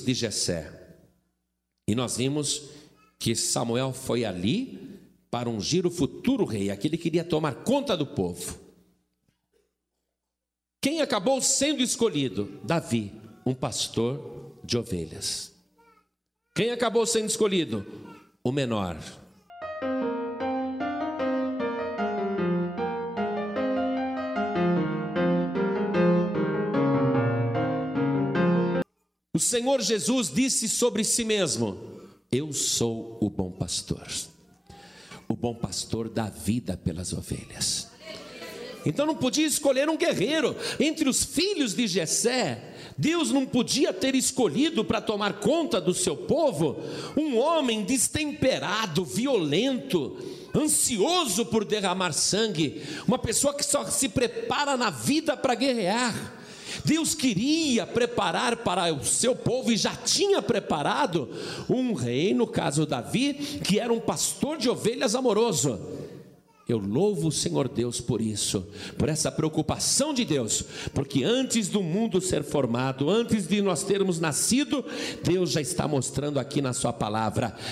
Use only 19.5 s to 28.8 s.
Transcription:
19.62 20.38 D#5 medium
19.82 20.01 C4 medium
20.02 20.26 A#3 medium
20.40 20.65 C4 medium
20.40 20.65 G5 medium
20.80 20.99 D4 medium
20.80 21.05 F5 medium
21.00 21.19 D#4 medium
21.19 21.44 C4 medium
21.19 21.44 D#5 medium
21.60 21.84 A#3 medium
21.60 21.78 D5 medium
21.79 21.98 D#5 medium
21.98 22.17 G#3 medium
21.98 22.74 F5 medium
22.18 22.37 G3 medium
22.38 22.62 F3 medium
22.78 23.02 A#3 medium
22.78 23.02 G5 medium
23.17 23.41 G#3 medium
23.17 23.36 F5 medium
23.37 23.55 D5 medium
23.56 24.33 C4 medium
23.56 23.75 D#5 medium
23.77 23.95 F5 medium
23.97 24.15 G5 medium
24.17 24.35 D#5 medium
24.36 25.13 G#3 medium
24.36 25.91 F5 medium
24.55 24.74 F3 medium
24.76 25.00 D#3 medium
25.16 25.40 F3 medium
25.16 25.40 C4 medium
25.55 25.74 G3 medium
25.55 25.80 A#3 medium
25.75 25.93 G#3 medium
25.94 26.19 F3 medium
25.94 26.19 G#3 medium
25.94 26.72 C5 medium
26.34 26.59 D#3 medium
26.34 26.54 G3 medium
26.54 26.74 G#3 medium
26.74 26.94 C#3 medium
26.74 27.52 A#3 medium
26.74 27.52 C#5 medium
26.94 27.14 C3 medium
27.14 27.39 A#2 medium
27.54 27.79 D#3 medium
27.54 27.80 C4 medium
27.54 28.32 F5 medium
27.95 28.20 C#3 medium
27.95 28.14 A#3 medium
28.14 28.34 G3 medium
28.35 28.82 F3 medium
28.35 28.54 G#3 medium
28.35 28.82 C5 medium
28.55 28.74 A#3 medium
28.75 28.82 C4 medium

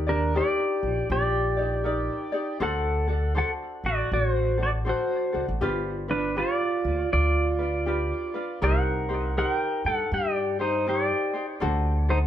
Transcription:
0.00 0.39 D#2 loud
0.07 0.34 D4 medium
0.07 0.34 G4 soft
0.07 0.37 A#4 medium
0.07 0.35 D5 soft
0.34 1.57 D#4 medium
0.34 1.57 G4 medium
0.34 1.07 G4 medium
0.34 1.58 A#4 medium
0.34 1.57 D5 medium
0.34 1.11 D5 medium
0.83 1.01 A#1 medium
1.10 2.08 A#1 medium
1.10 2.58 G4 medium
1.10 2.63 D5 medium
1.57 1.84 D#4 soft
1.57 1.84 G4 soft
1.57 1.85 D5 soft
1.84 2.33 D#4 medium
1.84 2.32 G4 medium
1.84 2.33 A#4 medium
1.84 2.31 D5 medium
2.32 2.60 D#4 soft
2.32 2.61 G4 medium
2.32 2.60 D5 medium
2.60 3.40 D2 medium
2.60 3.08 D4 medium
2.60 3.07 F#4 medium
2.60 3.06 A4 medium
2.60 3.33 A4 medium
2.60 3.07 C5 medium
2.60 3.33 F#5 medium
3.08 3.34 D4 soft
3.08 3.35 F#4 soft
3.08 3.34 A4 soft
3.35 4.59 D4 medium
3.35 4.57 F#4 medium
3.35 4.56 A4 medium
3.35 3.50 A4 medium
3.35 4.57 C5 medium
3.35 3.51 F#5 medium
3.84 4.02 A1 medium
3.84 4.11 F#4 medium
3.84 4.13 D5 medium
4.12 4.91 A1 medium
4.12 4.57 F#4 medium
4.12 4.31 C#5 medium
4.31 4.61 C5 medium
4.58 4.85 D4 soft
4.58 4.85 F#4 soft
4.58 4.84 A4 soft
4.63 4.70 F#4 medium
4.63 4.70 D5 medium
4.85 5.33 D4 medium
4.85 5.33 F#4 medium
4.85 5.31 A4 medium
4.85 5.32 C5 medium
4.89 5.45 F#4 medium
4.89 5.45 C5 medium
5.33 5.47 C2 medium
5.33 5.60 D4 soft
5.33 5.61 F#4 soft
5.33 5.61 A4 soft
5.48 5.61 A1 medium
5.61 6.41 G1 loud
5.61 6.09 D4 medium
5.61 6.08 F4 medium
5.61 6.09 G4 medium
5.61 6.07 B4 medium
6.08 6.36 D4 soft
6.08 6.36 D4 medium
6.08 6.36 F4 soft
6.08 6.36 B4 soft
6.08 6.37 B4 medium
6.36 7.60 D4 medium
6.36 7.59 F4 medium
6.36 7.09 F4 medium
6.36 7.63 G4 medium
6.36 7.58 B4 medium
6.36 7.12 D5 medium
6.85 7.02 D2 medium
7.13 8.10 D2 medium
7.13 8.59 F4 medium
7.13 8.63 D5 loud
7.59 7.85 D4 soft
7.59 7.86 F4 soft
7.59 7.87 B4 soft
7.86 8.34 D4 medium
7.86 8.34 F4 medium
7.86 8.34 G4 medium
7.86 8.33 B4 medium
8.34 8.62 D4 soft
8.34 8.62 F4 soft
8.34 8.62 B4 medium
8.62 9.42 C2 loud
8.62 9.10 D#4 medium
8.62 9.08 G4 medium
8.62 9.10 A#4 medium
8.62 9.34 A#4 medium
8.62 9.08 C5 medium
8.62 9.39 F#5 loud
9.09 9.36 D#4 soft
9.09 9.36 G4 soft
9.09 9.37 C5 soft
9.37 10.59 D#4 medium
9.37 10.59 G4 medium
9.37 9.82 A#4 medium
9.37 10.59 C5 medium
9.37 9.52 F#5 loud
9.52 9.87 G5 loud
9.84 10.02 G2 medium
9.84 10.12 A4 medium
9.84 10.14 F#5 medium
10.12 11.09 G2 medium
10.12 10.57 G4 medium
10.12 10.61 D5 loud
10.59 10.86 D#4 soft
10.59 10.86 D#4 medium
10.59 10.87 G4 soft
10.59 10.86 C5 medium
10.59 10.89 C5 medium
10.86 11.34 D#4 medium
10.86 11.33 G4 medium
10.86 11.45 G4 medium
10.86 11.34 A#4 medium
10.86 11.32 C5 medium
10.86 11.46 D5 medium
11.34 11.61 D#4 soft
11.34 11.61 G4 soft
11.34 11.59 C5 soft
11.60 12.27 D2 loud
11.60 12.09 D4 medium
11.60 12.08 F#4 loud
11.60 12.07 A4 medium
11.60 12.08 C5 medium
12.09 12.18 D#4 medium
12.09 12.27 F#4 soft
12.09 12.27 A4 medium
12.09 12.18 C5 medium

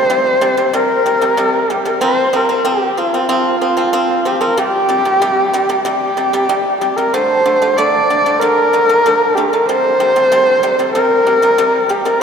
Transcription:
0.00 0.76 C5 loud
0.10 0.36 C3 medium
0.10 0.36 G3 medium
0.41 0.55 C3 medium
0.41 0.55 G3 medium
0.57 0.71 C3 medium
0.57 0.71 G3 medium
0.73 1.00 C3 medium
0.73 1.00 G3 medium
0.73 1.73 A#4 medium
1.06 1.19 C3 medium
1.06 1.19 G3 medium
1.21 1.35 C3 medium
1.21 1.35 G3 medium
1.37 1.63 C3 medium
1.37 1.64 G3 medium
1.70 1.83 C3 medium
1.70 1.83 G3 medium
1.70 1.89 G4 medium
1.85 1.99 C3 medium
1.85 1.99 G3 medium
1.85 2.02 A#4 medium
2.01 2.27 F3 medium
2.01 2.27 C4 loud
2.01 2.37 C5 loud
2.33 2.46 F3 medium
2.33 2.46 C4 medium
2.33 2.69 A#4 medium
2.49 2.62 F3 medium
2.49 2.62 C4 medium
2.65 2.91 F3 medium
2.65 2.91 C4 loud
2.65 3.00 G4 medium
2.97 3.10 F3 medium
2.97 3.11 C4 medium
2.97 3.30 F4 medium
3.14 3.27 F3 medium
3.14 3.27 C4 medium
3.29 3.55 F3 medium
3.29 3.55 C4 medium
3.29 4.27 F4 medium
3.61 3.74 F3 medium
3.61 3.74 C4 medium
3.77 3.90 F3 medium
3.77 3.90 C4 medium
3.93 4.19 F3 medium
3.93 4.19 C4 loud
4.25 4.38 F3 medium
4.25 4.38 C4 medium
4.25 4.43 G4 medium
4.41 4.54 F3 medium
4.41 4.54 C4 medium
4.41 4.59 A#4 medium
4.57 4.83 C3 medium
4.57 4.83 G3 medium
4.57 5.85 G4 loud
4.89 5.02 C3 medium
4.89 5.02 G3 medium
5.05 5.18 C3 medium
5.05 5.18 G3 medium
5.22 5.47 C3 medium
5.22 5.47 G3 loud
5.53 5.66 C3 medium
5.53 5.66 G3 medium
5.69 5.82 C3 medium
5.69 5.82 G3 medium
5.85 6.10 C3 medium
5.85 6.11 G3 medium
5.85 6.77 G4 loud
6.17 6.30 C3 medium
6.17 6.30 G3 medium
6.33 6.46 C3 medium
6.33 6.46 G3 medium
6.49 6.74 C3 medium
6.49 6.74 G3 medium
6.81 6.94 C3 medium
6.81 6.94 G3 medium
6.81 6.98 G4 medium
6.97 7.10 C3 medium
6.97 7.10 G3 medium
6.97 7.15 A#4 medium
7.13 7.38 D3 medium
7.13 7.38 A3 medium
7.13 7.78 C5 loud
7.46 7.58 D3 medium
7.46 7.58 A3 medium
7.62 7.74 D3 medium
7.62 7.74 A3 medium
7.76 8.02 D3 medium
7.76 8.03 A3 medium
7.76 8.41 D5 loud
8.10 8.22 D3 medium
8.10 8.22 A3 medium
8.26 8.37 D3 medium
8.26 8.38 A3 medium
8.40 8.66 D3 medium
8.40 8.66 A3 medium
8.40 9.36 A#4 loud
8.73 8.85 D3 medium
8.73 8.85 A3 medium
8.89 9.01 D3 medium
8.89 9.01 A3 medium
9.06 9.30 D3 medium
9.06 9.30 A3 medium
9.35 9.49 D3 medium
9.35 9.49 A3 medium
9.35 9.52 G4 medium
9.50 9.65 D3 medium
9.50 9.65 A3 medium
9.50 9.67 A#4 medium
9.66 9.93 C3 medium
9.66 9.93 G3 medium
9.66 10.93 C5 loud
10.00 10.12 C3 medium
10.00 10.12 G3 medium
10.16 10.28 C3 medium
10.16 10.28 G3 medium
10.32 10.56 C3 medium
10.32 10.56 G3 medium
10.63 10.75 C3 medium
10.63 10.75 G3 medium
10.79 10.91 C3 medium
10.79 10.91 G3 medium
10.94 11.20 C3 medium
10.94 11.20 G3 medium
10.94 11.91 A#4 loud
11.27 11.39 C3 medium
11.27 11.39 G3 medium
11.42 11.55 C3 medium
11.42 11.55 G3 medium
11.58 11.83 C3 medium
11.58 11.83 G3 loud
11.89 12.02 C3 medium
11.89 12.02 G3 medium
11.89 12.07 G4 medium
12.05 12.18 C3 medium
12.05 12.18 G3 medium
12.05 12.22 A#4 medium

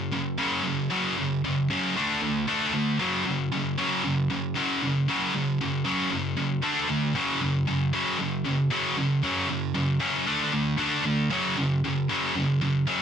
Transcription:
0.00 0.10 F#2 medium
0.00 0.11 C#3 medium
0.12 0.36 F#2 medium
0.12 0.37 C#3 medium
0.38 0.63 F#2 loud
0.38 0.63 C#3 loud
0.38 0.64 F#3 loud
0.64 0.88 F#2 medium
0.64 0.88 C#3 medium
0.90 1.15 F#2 medium
0.90 1.16 C#3 medium
0.90 1.16 F#3 medium
1.18 1.41 F#2 medium
1.18 1.41 C#3 medium
1.44 1.67 F#2 medium
1.44 1.68 C#3 medium
1.70 1.94 F#2 loud
1.70 1.95 C#3 medium
1.70 1.95 F#3 medium
1.96 2.20 D3 medium
1.96 2.21 A3 loud
1.96 2.21 D4 medium
2.22 2.45 D3 medium
2.22 2.45 A3 medium
2.48 2.72 D3 medium
2.48 2.73 A3 loud
2.48 2.73 D4 loud
2.74 2.97 D3 medium
2.74 2.97 A3 medium
3.00 3.24 F#2 medium
3.00 3.25 C#3 medium
3.00 3.25 F#3 loud
3.26 3.49 F#2 medium
3.26 3.49 C#3 medium
3.52 3.75 F#2 medium
3.52 3.76 C#3 medium
3.78 4.02 F#2 medium
3.78 4.03 C#3 loud
3.78 4.03 F#3 loud
4.04 4.27 F#2 medium
4.04 4.27 C#3 medium
4.30 4.53 F#2 medium
4.30 4.53 C#3 medium
4.55 4.80 F#2 medium
4.55 4.80 C#3 loud
4.55 4.81 F#3 loud
4.82 5.05 F#2 medium
4.82 5.06 C#3 medium
5.08 5.32 F#2 medium
5.08 5.33 C#3 medium
5.08 5.33 F#3 loud
5.34 5.57 F#2 medium
5.34 5.57 C#3 medium
5.61 5.83 F#2 medium
5.61 5.84 C#3 medium
5.85 6.09 F#2 loud
5.85 6.10 C#3 loud
5.85 6.10 F#3 loud
6.11 6.35 F#2 medium
6.11 6.35 C#3 medium
6.37 6.61 F#2 medium
6.37 6.61 C#3 medium
6.62 6.87 D3 medium
6.62 6.88 A3 loud
6.62 6.88 D4 loud
6.89 7.13 D3 medium
6.89 7.12 A3 medium
7.15 7.40 F#2 medium
7.15 7.40 C#3 loud
7.15 7.40 F#3 medium
7.41 7.65 F#2 medium
7.41 7.65 C#3 medium
7.67 7.91 F#2 medium
7.67 7.91 C#3 medium
7.93 8.18 F#2 loud
7.93 8.18 C#3 medium
7.93 8.18 F#3 loud
8.19 8.42 F#2 medium
8.19 8.43 C#3 loud
8.45 8.68 F#2 medium
8.45 8.69 C#3 medium
8.70 8.95 F#2 loud
8.70 8.96 C#3 loud
8.70 8.96 F#3 loud
8.97 9.20 F#2 medium
8.97 9.21 C#3 medium
9.23 9.48 F#2 medium
9.23 9.48 C#3 medium
9.23 9.48 F#3 medium
9.49 9.72 F#2 medium
9.49 9.73 C#3 medium
9.74 9.98 F#2 medium
9.74 9.98 C#3 medium
10.00 10.25 F#2 medium
10.00 10.25 C#3 medium
10.00 10.26 F#3 loud
10.26 10.51 D3 loud
10.26 10.51 A3 loud
10.26 10.52 D4 loud
10.52 10.76 D3 medium
10.52 10.76 A3 medium
10.78 11.03 D3 loud
10.78 11.03 A3 loud
10.78 11.04 D4 loud
11.05 11.28 D3 medium
11.05 11.29 A3 medium
11.31 11.55 F#2 medium
11.31 11.56 C#3 medium
11.31 11.56 F#3 loud
11.57 11.81 F#2 medium
11.57 11.81 C#3 medium
11.84 12.07 F#2 medium
11.84 12.07 C#3 medium
12.09 12.34 F#2 medium
12.09 12.34 C#3 loud
12.09 12.34 F#3 loud
12.36 12.59 F#2 medium
12.36 12.59 C#3 medium
12.61 12.85 F#2 medium
12.61 12.85 C#3 medium
12.87 13.01 F#2 loud
12.87 13.01 C#3 loud
12.87 13.01 F#3 loud

